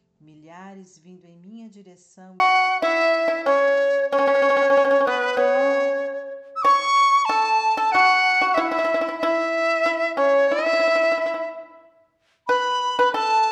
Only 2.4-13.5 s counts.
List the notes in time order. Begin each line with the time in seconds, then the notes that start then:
Already playing: F#4 F#5
2.81 E4 E5
3.28 E4
3.45 C#4 C#5
4.11 C#4 C#5
4.19 C#4
4.27 C#4
4.35 C#4
4.42 C#4
4.50 C#4
4.56 C#4
4.62 C#4
4.70 C#4
4.77 C#4
4.85 C#4
4.91 C#4
5.00 C#4
5.06 B3 B4
5.37 B3 C#5
5.64 C#4
6.56 E6
6.62 C#5 C#6
7.25 A5
7.29 A4
7.77 A4
7.92 F#4 F#5
8.41 F#4
8.54 E4 E5
8.61 F#5
8.68 E4 E5
8.78 E4
8.84 E4
8.94 E4
9.01 E4
9.09 E4
9.18 E5
9.23 E4
9.86 E4
10.16 C#4 C#5
10.48 E4 E5
10.59 E4
10.66 E4
10.73 E4
10.80 E4
10.88 E4
10.95 E4
11.03 E4
11.12 E4
11.18 E4
11.26 E4
11.34 E4
12.47 B4 B5
12.99 B4
13.13 A4 A5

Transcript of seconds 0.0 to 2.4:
milhares vindo em minha direção